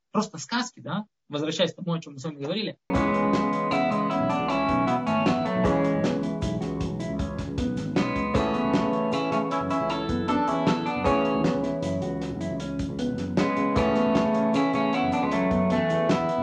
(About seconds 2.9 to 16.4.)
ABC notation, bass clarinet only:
X:1
M:7/4
L:1/16
Q:1/4=155
K:Alyd
V:1 name="Bass clarinet"
G,8 B,2 G,2 B,2 B,2 C4 B,2 A,2 B,2 F,2 | E,4 z16 z4 G,4 | A,8 C2 A,2 C2 C2 E4 =D2 C2 E2 B,2 | A,4 z16 z4 G,4 |
A,8 C2 A,2 B,2 B, G, F,4 E,4 B,4 |]